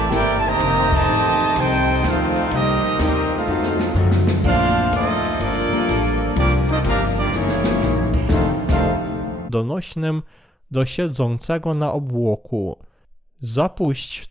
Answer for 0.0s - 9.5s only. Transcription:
Already playing: upright bass A1, saxophone section C3 G3 C4 E4
0.10 upright bass G1, hollow-body jazz guitar C3 A#3 E4 A4, trombone section A#3 E4 G4, kick, snare, hi-hat pedal, ride
0.14 trumpet section E4 A#4 D5 G5
0.38 trumpet section A5
0.43 trombone section C3 D#3 A#3, trumpet section A#5
0.47 trumpet section G4 C5 D#5
0.59 upright bass F1, hollow-body jazz guitar F2 D#3 A3 D4, saxophone section G3 D#4, kick, ride
0.92 trombone section C3 D#3 A3, trumpet section G4 C5 D#5 A5, kick, crash
1.07 upright bass A1, hollow-body jazz guitar F2 D#3 A3 D4, hi-hat pedal
1.40 ride
1.55 upright bass C2, hollow-body jazz guitar F2 D#3 A3 D4, trombone section C4 D#4 G4, trumpet section D#4 C5, kick, ride
1.60 trumpet section A4 G5
2.02 upright bass D2, hollow-body jazz guitar F2 D#3 A3 D4, trombone section A3 C4 F4, kick, snare, hi-hat pedal, ride
2.07 trumpet section D#4 A4 C5 F5
2.36 ride
2.51 upright bass C2, hollow-body jazz guitar C3 A#3 D#4, saxophone section C3 A#3 D#4, trombone section G3 A#3 D#4, trumpet section C4 D#5, kick, ride
2.55 trumpet section G4 A#4, hollow-body jazz guitar G4
2.83 muted upright bass stroke
2.99 upright bass D#2, hollow-body jazz guitar C3 A#3 D#4 G4, trombone section G3 A#3 D#4, kick, snare, hi-hat pedal, ride
3.04 trumpet section C4 G4 A#4 D#5
3.32 trombone section A3 C4 F4, trumpet section F5
3.36 trumpet section D#4 A4 C5
3.47 upright bass F2, saxophone section D#3 F#3 A3 F4, hollow-body jazz guitar F3 A3 D#4 F#4
3.63 snare
3.80 snare
3.95 upright bass F#2, hollow-body jazz guitar F3 A3 D#4, hi-hat pedal, mid tom
3.99 hollow-body jazz guitar F#4
4.12 snare
4.27 snare
4.44 upright bass A#1, grand piano F3 A#3 C4 D4 A4, trombone section A3 D4 F4, hollow-body jazz guitar A#3 D4 A4, trumpet section D4 A4 C5 F5, kick, crash
4.48 hollow-body jazz guitar C5
4.92 upright bass D2, trombone section F3 A3 D#4, hollow-body jazz guitar A#3 D4 A4 C5, trumpet section C4 A4, kick, hi-hat pedal, ride
4.96 trumpet section F4 D#5
5.25 ride
5.40 upright bass G1, trombone section F3 A#3 D4, hollow-body jazz guitar G3 A#3 F4 A4, trumpet section A#3 F4 A4 D5, kick, ride
5.71 grand piano G3 A#3 D4 F4 A#4, muted upright bass stroke, ride
5.89 upright bass A1, hollow-body jazz guitar G3 A#3 F4 A4, kick, hi-hat pedal, ride
6.36 upright bass C2, hollow-body jazz guitar C3 F3 A#3 D4, grand piano G3 C4 D4 F4 A#4, trombone section G3 A#3 D4, trumpet section A#3 F4 G4 D5, kick, ride
6.69 trumpet section C4 F4 A4 D#5, trombone section D#4, ride
6.84 upright bass G1, hollow-body jazz guitar C3 F3 A#3 D4, trombone section G3 A#3 F4, trumpet section D4, kick, hi-hat pedal, ride
6.88 trumpet section G4 A#4 F5
7.19 trombone section G3 A#3 D4, trumpet section A#3 F4 G4 D5
7.32 upright bass F#1, hollow-body jazz guitar F#2 E3 A#3 D#4, trombone section E3 A#3 C#4, trumpet section A#3 E4 G#4 C#5, snare
7.49 snare
7.64 grand piano F#3 A#3 D#4 E4 G#4, snare
7.81 upright bass A#1, hollow-body jazz guitar F#2 E3 A#3 D#4, snare, hi-hat pedal
8.13 kick, crash
8.29 upright bass F1, trombone section F2 C3 D#3 A3, hollow-body jazz guitar F2 D#3 A3 D4, grand piano F3 A3 D4 D#4 G4, trumpet section D#4 A4 C5 F5, kick, snare
8.68 upright bass F1, trombone section F2 C3 D#3 A3, hollow-body jazz guitar F2, grand piano F3 A3 D4 D#4 G4, trumpet section A4 C5 F5, kick, snare, crash
8.72 hollow-body jazz guitar D#3 A3 D4, trumpet section D#4

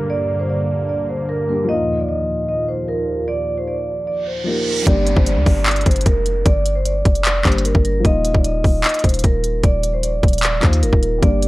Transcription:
Already playing: analog synth pad G2 D3 A#3, grand piano G3 A#3 D4 G4, downlifter
0.10 vibraphone D5
0.40 vibraphone C5
0.49 vibraphone D5
0.89 vibraphone D5
1.09 vibraphone C5
1.29 vibraphone A#4
1.47 grand piano G3 A#3 D4, vibraphone A#4
1.51 grand piano G4
1.65 grand piano F3 A#3
1.69 analog synth pad D#2 A#2 F3, grand piano D#4, vibraphone D#5
1.73 grand piano F4
1.99 vibraphone D5
2.09 vibraphone D#5
2.49 vibraphone D#5
2.68 vibraphone C5
2.88 vibraphone A#4
3.28 vibraphone D5
3.58 vibraphone C5
3.68 vibraphone D5
4.07 vibraphone D5, reverse cymbal
4.27 vibraphone C5
4.44 grand piano F3 A#3 D#4, vibraphone A#4
4.48 grand piano G4
4.67 vibraphone A#4
4.82 grand piano G3 A#3
4.87 808-style bass G1, grand piano D4, vibraphone D5, kick, closed hi-hat, downlifter
4.91 grand piano G4
5.07 closed hi-hat
5.17 808-style bass G1, vibraphone C5, kick
5.26 vibraphone D5, closed hi-hat
5.36 808-style bass D2
5.46 808-style bass G1, kick, open hi-hat
5.66 vibraphone D5, clap, closed hi-hat
5.71 closed hi-hat
5.76 closed hi-hat
5.81 closed hi-hat
5.86 808-style bass G1, vibraphone C5, kick, closed hi-hat
5.91 closed hi-hat
5.96 closed hi-hat
6.01 closed hi-hat
6.06 808-style bass F1, vibraphone A#4, kick, closed hi-hat
6.26 closed hi-hat
6.45 808-style bass G1, vibraphone D5, kick, closed hi-hat
6.66 closed hi-hat
6.75 vibraphone C5
6.85 vibraphone D5, closed hi-hat
7.05 808-style bass F1, kick, closed hi-hat
7.15 closed hi-hat
7.25 vibraphone D5, clap, closed hi-hat
7.43 808-style bass G1, grand piano G3 A#3 D4, vibraphone C5, kick, clap, closed hi-hat
7.47 grand piano G4
7.52 closed hi-hat
7.58 closed hi-hat
7.65 vibraphone A#4, closed hi-hat
7.75 808-style bass G1, kick
7.85 vibraphone A#4, closed hi-hat
8.00 grand piano F3 A#3
8.05 808-style bass D#1, grand piano D#4 F4, vibraphone D#5, kick, closed hi-hat
8.25 closed hi-hat
8.34 808-style bass D#1, vibraphone D5, kick
8.44 vibraphone D#5, closed hi-hat
8.64 808-style bass D#1, kick, open hi-hat
8.84 vibraphone D#5, clap, closed hi-hat
8.89 closed hi-hat
8.94 closed hi-hat
8.99 closed hi-hat
9.04 808-style bass D#1, vibraphone C5, kick, closed hi-hat
9.09 closed hi-hat
9.14 closed hi-hat
9.19 closed hi-hat
9.24 808-style bass D#1, vibraphone A#4, kick, closed hi-hat
9.44 closed hi-hat
9.63 808-style bass D#1, vibraphone D5, kick, closed hi-hat
9.83 closed hi-hat
9.93 vibraphone C5
10.03 vibraphone D5, closed hi-hat
10.23 808-style bass D#1, kick, closed hi-hat
10.28 closed hi-hat
10.33 closed hi-hat
10.38 closed hi-hat
10.43 vibraphone D5, clap, closed hi-hat
10.60 808-style bass D#2, grand piano F3 A#3 D#4, vibraphone C5, kick, clap, closed hi-hat
10.65 grand piano F4
10.73 closed hi-hat
10.83 808-style bass G1, vibraphone A#4, closed hi-hat
10.93 808-style bass D#1, kick
11.03 vibraphone A#4, closed hi-hat
11.18 grand piano G3 A#3
11.22 808-style bass G1, grand piano D4, vibraphone D5, kick, closed hi-hat
11.27 grand piano G4
11.42 closed hi-hat

